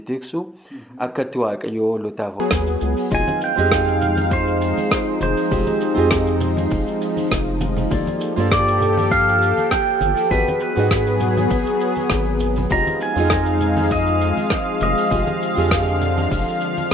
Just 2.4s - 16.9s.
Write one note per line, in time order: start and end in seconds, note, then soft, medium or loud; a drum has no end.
2.40 3.09 F#3 medium
2.40 3.07 B3 medium
2.40 3.09 B3 medium
2.40 3.08 F#4 medium
2.40 3.08 G#4 medium
2.40 3.09 G#4 medium
2.40 3.09 A#4 medium
2.40 3.09 D#5 loud
2.51 2.77 D#2 medium
2.51 kick loud
2.51 cross-stick loud
2.51 open hi-hat medium
2.51 shaker medium
2.67 shaker soft
2.81 2.95 C#2 loud
2.81 shaker medium
2.97 open hi-hat medium
2.97 shaker medium
3.10 3.25 F1 loud
3.10 10.27 F3 medium
3.10 7.87 G#3 medium
3.10 3.53 C4 medium
3.10 7.87 D#4 medium
3.10 3.54 D#4 medium
3.10 3.54 F4 medium
3.10 3.54 G#4 medium
3.10 3.54 D#5 medium
3.10 5.48 F5 medium
3.10 kick loud
3.10 open hi-hat medium
3.10 shaker medium
3.15 3.44 G#5 loud
3.28 high conga loud
3.28 shaker soft
3.41 4.35 G5 loud
3.41 open hi-hat soft
3.41 shaker medium
3.56 4.74 F2 medium
3.56 5.47 C4 medium
3.56 5.47 F4 medium
3.56 5.48 G4 medium
3.56 5.48 G#4 medium
3.56 5.49 D#5 loud
3.56 open hi-hat medium
3.56 shaker medium
3.71 kick loud
3.71 cross-stick medium
3.71 open hi-hat medium
3.71 high conga medium
3.71 shaker medium
3.88 shaker soft
4.01 low conga medium
4.01 shaker medium
4.17 open hi-hat medium
4.17 high conga medium
4.17 shaker medium
4.31 5.21 C5 medium
4.31 kick loud
4.31 open hi-hat medium
4.31 shaker medium
4.47 shaker soft
4.61 open hi-hat soft
4.61 shaker medium
4.77 open hi-hat medium
4.77 high conga medium
4.77 shaker soft
4.91 kick loud
4.91 cross-stick loud
4.91 open hi-hat medium
4.91 shaker medium
5.21 5.35 F1 medium
5.21 6.98 C5 medium
5.21 high conga medium
5.21 shaker medium
5.37 open hi-hat medium
5.37 shaker soft
5.50 5.65 F1 loud
5.50 5.93 C4 medium
5.50 5.93 F4 medium
5.50 5.94 G4 medium
5.50 5.94 G#4 medium
5.50 5.94 D#5 medium
5.50 kick loud
5.50 open hi-hat medium
5.50 shaker medium
5.67 high conga loud
5.67 shaker soft
5.81 open hi-hat soft
5.81 shaker medium
5.94 6.68 F2 medium
5.94 7.86 C4 medium
5.94 7.87 F4 medium
5.94 7.87 G4 medium
5.94 7.88 G#4 medium
5.94 open hi-hat medium
5.94 shaker soft
5.99 7.88 D#5 loud
6.11 kick loud
6.11 cross-stick loud
6.11 open hi-hat medium
6.11 high conga medium
6.11 shaker medium
6.27 shaker medium
6.40 open hi-hat soft
6.40 low conga medium
6.40 shaker medium
6.57 open hi-hat medium
6.57 high conga medium
6.57 shaker soft
6.71 6.85 F1 medium
6.71 kick loud
6.71 open hi-hat medium
6.71 shaker medium
6.88 shaker soft
7.01 open hi-hat soft
7.01 shaker medium
7.17 open hi-hat medium
7.17 high conga medium
7.17 shaker medium
7.31 7.88 F1 medium
7.31 kick loud
7.31 cross-stick loud
7.31 open hi-hat medium
7.31 shaker medium
7.61 high conga loud
7.61 shaker medium
7.77 open hi-hat medium
7.77 low conga medium
7.77 shaker medium
7.90 8.05 G1 loud
7.90 8.33 A#3 medium
7.90 8.34 F4 medium
7.90 10.28 G4 medium
7.90 8.34 G4 medium
7.90 10.28 A4 medium
7.90 8.34 A4 medium
7.90 8.34 D5 medium
7.90 kick loud
7.90 open hi-hat medium
7.90 shaker medium
8.07 high conga loud
8.07 shaker soft
8.20 open hi-hat soft
8.20 shaker medium
8.36 9.53 G2 medium
8.36 10.27 A#3 medium
8.36 10.27 F4 medium
8.36 10.28 G4 medium
8.36 10.29 A4 medium
8.36 10.29 D5 loud
8.36 open hi-hat medium
8.36 shaker medium
8.51 9.14 D5 medium
8.51 kick loud
8.51 cross-stick loud
8.51 open hi-hat medium
8.51 high conga medium
8.51 shaker medium
8.68 shaker medium
8.80 low conga medium
8.80 shaker medium
8.97 open hi-hat medium
8.97 high conga loud
8.97 shaker medium
9.11 9.71 F5 loud
9.11 kick loud
9.11 open hi-hat medium
9.11 shaker medium
9.29 shaker soft
9.41 open hi-hat soft
9.41 shaker medium
9.57 open hi-hat medium
9.57 high conga medium
9.57 shaker soft
9.71 10.33 G5 loud
9.71 kick loud
9.71 cross-stick medium
9.71 open hi-hat medium
9.71 shaker medium
10.01 10.15 G1 medium
10.01 high conga medium
10.01 shaker medium
10.17 open hi-hat medium
10.17 shaker medium
10.30 10.45 G#1 loud
10.30 12.68 F#3 medium
10.30 10.73 B3 medium
10.30 12.68 B3 medium
10.30 10.73 F#4 medium
10.30 12.69 G#4 loud
10.30 10.74 G#4 medium
10.30 10.61 B4 loud
10.30 10.74 B4 medium
10.30 10.74 D#5 medium
10.30 kick loud
10.30 open hi-hat medium
10.30 shaker medium
10.48 high conga loud
10.48 shaker medium
10.60 12.38 B4 medium
10.60 open hi-hat soft
10.60 shaker medium
10.76 11.47 G#2 medium
10.76 12.67 B3 medium
10.76 12.67 F#4 medium
10.76 12.68 G#4 medium
10.76 12.68 B4 medium
10.76 12.69 D#5 loud
10.76 open hi-hat medium
10.76 shaker soft
10.90 kick loud
10.90 cross-stick medium
10.90 open hi-hat medium
10.90 high conga medium
10.90 shaker medium
11.07 shaker soft
11.20 open hi-hat soft
11.20 low conga medium
11.20 shaker medium
11.37 open hi-hat medium
11.37 high conga loud
11.37 shaker medium
11.50 11.65 G#1 medium
11.50 kick loud
11.50 open hi-hat medium
11.50 shaker medium
11.66 shaker medium
11.80 open hi-hat soft
11.80 shaker medium
11.96 open hi-hat soft
11.96 high conga medium
11.96 shaker soft
12.09 12.67 G#1 medium
12.09 kick loud
12.09 cross-stick loud
12.09 open hi-hat medium
12.09 shaker medium
12.40 high conga medium
12.40 shaker medium
12.56 open hi-hat medium
12.56 low conga medium
12.56 shaker medium
12.70 12.85 F1 loud
12.70 16.93 F3 medium
12.70 16.93 G#3 medium
12.70 13.13 C4 medium
12.70 15.08 D#4 medium
12.70 13.13 F4 medium
12.70 13.14 G4 medium
12.70 13.14 G#4 medium
12.70 13.14 D#5 medium
12.70 16.93 F5 medium
12.70 13.02 A#5 loud
12.70 kick loud
12.70 open hi-hat medium
12.70 shaker medium
12.87 high conga loud
12.87 shaker soft
13.01 13.95 G#5 loud
13.01 open hi-hat soft
13.01 shaker medium
13.16 14.33 F2 medium
13.16 15.07 C4 medium
13.16 15.08 D#4 medium
13.16 15.08 F4 medium
13.16 15.08 G#4 medium
13.16 open hi-hat medium
13.16 shaker medium
13.20 15.09 D#5 loud
13.30 kick loud
13.30 cross-stick loud
13.30 open hi-hat medium
13.30 high conga medium
13.30 shaker medium
13.46 shaker soft
13.61 low conga medium
13.61 shaker medium
13.76 open hi-hat medium
13.76 high conga loud
13.76 shaker soft
13.90 14.82 D#5 loud
13.90 kick loud
13.90 open hi-hat medium
13.90 shaker medium
14.07 shaker soft
14.21 open hi-hat soft
14.21 shaker medium
14.37 open hi-hat medium
14.37 high conga medium
14.37 shaker soft
14.50 kick loud
14.50 cross-stick medium
14.50 open hi-hat medium
14.50 shaker medium
14.81 14.95 F1 medium
14.81 16.58 D#5 medium
14.81 high conga medium
14.81 shaker medium
14.98 open hi-hat medium
14.98 shaker medium
15.10 15.25 F1 loud
15.10 16.93 D3 medium
15.10 15.53 C4 medium
15.10 15.54 F4 medium
15.10 15.54 G4 medium
15.10 15.54 G#4 medium
15.10 15.54 D#5 medium
15.10 kick loud
15.10 open hi-hat medium
15.10 shaker medium
15.27 high conga loud
15.27 shaker soft
15.41 open hi-hat soft
15.41 shaker medium
15.55 16.28 F2 medium
15.55 16.93 C4 medium
15.55 16.93 F4 medium
15.55 16.93 G4 medium
15.55 16.93 G#4 medium
15.55 open hi-hat medium
15.55 shaker soft
15.59 16.93 D#5 loud
15.71 kick loud
15.71 cross-stick loud
15.71 open hi-hat medium
15.71 high conga medium
15.71 shaker medium
15.88 shaker soft
16.01 open hi-hat soft
16.01 low conga medium
16.01 shaker medium
16.18 open hi-hat medium
16.18 high conga medium
16.18 shaker medium
16.31 16.45 F1 loud
16.31 kick loud
16.31 open hi-hat medium
16.31 shaker medium
16.48 shaker soft
16.61 open hi-hat soft
16.61 shaker medium
16.76 open hi-hat medium
16.76 high conga medium
16.76 shaker soft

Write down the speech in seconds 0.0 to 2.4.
tiksu akka itti waaqayyo hoolotaaf